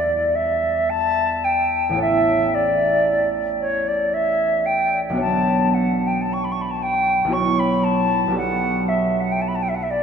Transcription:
Already playing: harp E2 G3 E4 F#4 E5, flute D5
0.35 flute E5
0.89 flute A5
1.44 flute G5
1.89 harp A1 B3 E4
1.95 harp A4 C#5
2.01 flute E5
2.54 flute D5
3.60 flute C#5
3.87 flute D5
4.13 flute E5
4.66 flute G5
5.10 harp B1 B3 D4
5.15 harp F#4 C#5
5.20 flute A5
5.74 flute F#5
6.07 flute G5
6.21 flute A5
6.33 flute C#6
6.44 flute B5
6.51 flute C#6
6.61 flute B5
6.70 flute A5
6.82 flute G5
7.25 harp B1 B3 E4
7.30 harp F#4 C#5, flute C#6
7.59 flute B5
7.84 flute A5
8.27 harp B1 B3 G4
8.33 harp A4 D5
8.37 flute F#5
8.88 flute E5
9.20 flute F#5
9.31 flute G5
9.41 flute A5
9.48 flute B5
9.55 flute A5
9.62 flute G5
9.68 flute E5
9.74 flute F#5
9.83 flute E5
9.90 flute D5

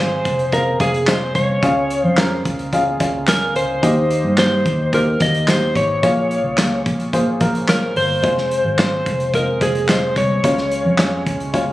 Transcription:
Already playing: fingered electric bass G#1, upright piano C4 F4 G#4 F5 G#5
0.00 lead electric guitar C5
0.25 fingered electric bass F1, kick, closed hi-hat
0.39 closed hi-hat
0.52 upright piano C4 F4 G#4 F5, lead electric guitar A#4, kick, closed hi-hat
0.80 fingered electric bass F1, upright piano C4 F4 G#4 F5, lead electric guitar G#4, kick, closed hi-hat
0.94 closed hi-hat
1.07 upright piano C4 F4 G#4 D#5, lead electric guitar C5, snare, clap, closed hi-hat
1.35 fingered electric bass C2, lead electric guitar C#5, kick, closed hi-hat
1.63 fingered electric bass C#2, upright piano C#3 C#4 F4 G#4 F5, kick, closed hi-hat
1.90 closed hi-hat
2.04 fingered electric bass F2, lead electric guitar C5
2.17 upright piano C#4 F4 G#4 A#4, snare, clap, closed hi-hat
2.45 fingered electric bass C#2, kick, closed hi-hat
2.59 closed hi-hat
2.73 upright piano C#4 F4 G#4 F5, kick, closed hi-hat
3.00 fingered electric bass C#2, upright piano C#4 F4 G#4 F5, kick, closed hi-hat
3.27 upright piano C#4 F4 G#4 G#5, lead electric guitar A#4, snare, clap, closed hi-hat
3.55 fingered electric bass C#2, lead electric guitar C5, closed hi-hat
3.83 fingered electric bass D#2, upright piano D#3 A#3 D#4 G4 D#5, kick, closed hi-hat
4.10 closed hi-hat
4.24 fingered electric bass G2
4.37 upright piano A#3 D#4 G4 C5, lead electric guitar C5, snare, clap, closed hi-hat
4.65 fingered electric bass D#2, kick, closed hi-hat
4.93 upright piano A#3 D#4 G4 C5, lead electric guitar A#4, kick, closed hi-hat
5.20 fingered electric bass D#2, upright piano A#3 D#4 G4 D#5, lead electric guitar D#5, kick, closed hi-hat
5.34 closed hi-hat
5.48 upright piano A#3 D#4 G4 D#5, lead electric guitar C5, snare, clap, closed hi-hat
5.75 fingered electric bass G#1, lead electric guitar C#5, kick, closed hi-hat
6.03 fingered electric bass A#1, upright piano A#2 A#3 F4 G#4 C#5, kick, closed hi-hat
6.31 closed hi-hat
6.44 fingered electric bass C#2
6.58 upright piano A#3 F4 G#4 C#5, snare, clap, closed hi-hat
6.86 fingered electric bass A#1, kick, closed hi-hat
7.00 closed hi-hat
7.13 upright piano A#3 F4 G#4 C5, kick, closed hi-hat
7.40 fingered electric bass A#1, upright piano A#3 F4 G#4 A#4, kick, closed hi-hat
7.55 closed hi-hat
7.68 upright piano A#3 F4 G#4 C#5, lead electric guitar A#4, snare, clap, closed hi-hat
7.96 fingered electric bass G1, lead electric guitar C5, open hi-hat
8.23 fingered electric bass F1, upright piano G#3 C4 F4 C5, kick, closed hi-hat
8.38 snare
8.51 closed hi-hat
8.64 fingered electric bass G#1
8.78 upright piano G#3 C4 F4 C5, lead electric guitar C5, snare, clap, closed hi-hat
9.06 fingered electric bass F1, kick, closed hi-hat
9.20 closed hi-hat
9.34 upright piano G#3 C4 F4 D#5, lead electric guitar A#4, kick, closed hi-hat
9.61 fingered electric bass F1, upright piano G#3 C4 F4 C5, lead electric guitar G#4, kick, closed hi-hat
9.75 closed hi-hat
9.88 upright piano G#3 C4 F4 D#5, lead electric guitar C5, snare, clap, closed hi-hat
10.16 fingered electric bass C2, lead electric guitar C#5, kick, closed hi-hat
10.44 fingered electric bass C#2, upright piano C#3 G#3 C#4 F4 C#5, kick, closed hi-hat
10.57 snare
10.71 closed hi-hat
10.85 fingered electric bass F2
10.98 upright piano G#3 C#4 F4 C#5, snare, clap, closed hi-hat
11.26 fingered electric bass C#2, kick, closed hi-hat
11.40 closed hi-hat
11.53 upright piano G#3 C#4 F4 C#5, kick, closed hi-hat

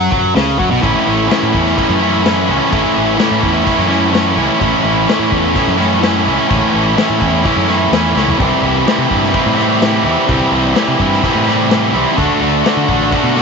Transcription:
Already playing: distorted electric guitar F#3
0.11 fingered electric bass F#2, distorted electric guitar F#3, kick
0.35 fingered electric bass C#2, distorted electric guitar C#3, snare, open hi-hat
0.59 fingered electric bass F#2, distorted electric guitar F#3, kick
0.71 fingered electric bass B1, distorted electric guitar B2
0.81 fingered electric bass A1, distorted electric guitar A2 E3 A3 C#4 E4, kick, crash
1.05 fingered electric bass A1, distorted electric guitar A3 C#4 E4
1.28 distorted electric guitar A2 E3 A3 C#4 E4, snare, crash
1.43 fingered electric bass A2
1.52 fingered electric bass E2, distorted electric guitar A3 C#4 E4, kick
1.67 snare
1.76 distorted electric guitar E3 A3 C#4 E4, kick, crash
1.89 fingered electric bass F#2
1.99 distorted electric guitar A2 E3 A3 C#4 E4
2.23 distorted electric guitar E3 A3 C#4 E4, snare, crash
2.47 fingered electric bass C#2, distorted electric guitar A3 C#4 E4
2.70 fingered electric bass A1, distorted electric guitar A2 E3 A3 C#4 E4, kick, crash
2.94 fingered electric bass A1, distorted electric guitar A3 C#4 E4
3.17 distorted electric guitar A2 E3 A3 C#4 E4, snare, crash
3.31 fingered electric bass A2
3.41 fingered electric bass E2, distorted electric guitar A3 C#4 E4, kick
3.65 distorted electric guitar E3 A3 C#4 E4, kick, crash
3.78 fingered electric bass F#2
3.88 distorted electric guitar A2 E3 A3 C#4 E4, snare
4.12 distorted electric guitar E3 A3 C#4 E4, snare, crash
4.35 fingered electric bass C#2, distorted electric guitar A3 C#4 E4
4.59 fingered electric bass A1, distorted electric guitar A2 E3 A3 C#4 E4, kick, crash
4.83 fingered electric bass A1, distorted electric guitar A3 C#4 E4
5.07 distorted electric guitar A2 E3 A3 C#4 E4, snare, crash
5.19 fingered electric bass A2
5.30 fingered electric bass E2, distorted electric guitar A3 C#4 E4, kick
5.54 distorted electric guitar E3 A3 C#4 E4, kick, crash
5.67 fingered electric bass F#2
5.77 distorted electric guitar A2 E3 A3 C#4 E4, snare
6.00 distorted electric guitar E3 A3 C#4 E4, snare, crash
6.24 fingered electric bass C#2, distorted electric guitar A3 C#4 E4
6.48 fingered electric bass A1, distorted electric guitar A2 E3 A3 C#4 E4, kick, crash
6.72 fingered electric bass A1, distorted electric guitar A3 C#4 E4
6.95 distorted electric guitar A2 E3 A3 C#4 E4, snare, crash
7.10 fingered electric bass A2
7.19 fingered electric bass E2, distorted electric guitar A3 C#4 E4, kick
7.43 distorted electric guitar E3 A3 C#4 E4, kick, crash
7.56 fingered electric bass F#2
7.67 distorted electric guitar A2 E3 A3 C#4 E4, snare
7.91 fingered electric bass E2, distorted electric guitar E3 A3 C#4 E4, snare, crash
8.15 fingered electric bass C#2, distorted electric guitar A3 C#4 E4, snare
8.28 floor tom
8.38 fingered electric bass C2, distorted electric guitar C3 E3 G3 C4 E4, kick, crash
8.62 fingered electric bass C2, distorted electric guitar G3 C4 E4
8.85 distorted electric guitar C3 E3 G3 C4 E4, snare, crash
8.98 fingered electric bass C3
9.09 fingered electric bass G2, distorted electric guitar G3 C4 E4, kick
9.23 snare
9.32 distorted electric guitar E3 G3 C4 E4, kick, crash
9.46 fingered electric bass A2
9.56 distorted electric guitar C3 E3 G3 C4 E4, snare
9.81 distorted electric guitar E3 G3 C4 E4, snare, crash
10.04 fingered electric bass E2, distorted electric guitar G3 C4 E4
10.27 fingered electric bass C2, distorted electric guitar C3 E3 G3 C4 E4, kick, crash
10.51 fingered electric bass C2, distorted electric guitar G3 C4 E4
10.75 distorted electric guitar C3 E3 G3 C4 E4, snare, crash
10.88 fingered electric bass C3
10.99 fingered electric bass G2, distorted electric guitar G3 C4 E4, kick
11.13 snare
11.23 distorted electric guitar E3 G3 C4 E4, kick, crash
11.35 fingered electric bass A2
11.46 distorted electric guitar C3 E3 G3 C4 E4, snare
11.69 distorted electric guitar E3 G3 C4 E4, snare, crash
11.93 fingered electric bass C2, distorted electric guitar G3 C4 E4
12.17 fingered electric bass D2, distorted electric guitar D3 A3 D4 F#4, kick, crash
12.40 fingered electric bass D2, distorted electric guitar A3 D4 F#4
12.64 distorted electric guitar D3 A3 D4 F#4, snare, crash
12.77 fingered electric bass D3
12.88 fingered electric bass A1, distorted electric guitar A3 D4 F#4, kick
13.11 distorted electric guitar D3 A3 D4 F#4, kick, crash
13.23 fingered electric bass B2
13.34 distorted electric guitar D3 A3 D4 F#4, snare

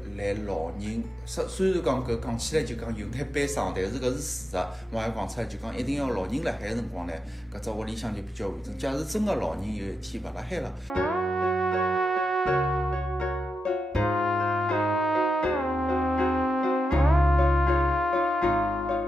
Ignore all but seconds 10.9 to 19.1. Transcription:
Already playing: trumpet C#4
10.95 upright bass F#2, ukulele F#4 A#4 C#5, trumpet F#4
11.42 ukulele F#4 C#5
11.72 ukulele F#4 A#4 C#5
12.16 ukulele F#4 C#5
12.45 upright bass C#2, ukulele F#4 A#4 C#5
12.92 ukulele F#4 C#5
13.20 ukulele F#4 A#4 C#5
13.65 ukulele F4 F#4 C#5
13.95 upright bass G#2, ukulele D#4 G#4 C5, trumpet F4
14.40 ukulele D#4 C5
14.69 ukulele D#4 F#4 G#4 C5, trumpet D#4
15.15 ukulele D#4 F#4 C5
15.42 upright bass D#2, trumpet C4, ukulele D#4 F#4 G#4 C5
15.88 ukulele D#4 F#4 C5
16.18 ukulele D#4 F#4 G#4 C5
16.63 ukulele D#4 F#4 C5
16.91 upright bass C#2, ukulele D#4 F4 G#4 C#5
16.97 trumpet F4
17.38 ukulele D#4 F4 C#5
17.67 ukulele D#4 F4 G#4 C#5
18.13 ukulele D#4 F4 C#5
18.41 upright bass G#1, ukulele D#4 F4 G#4 C#5
18.89 ukulele D#4 F4 C#5

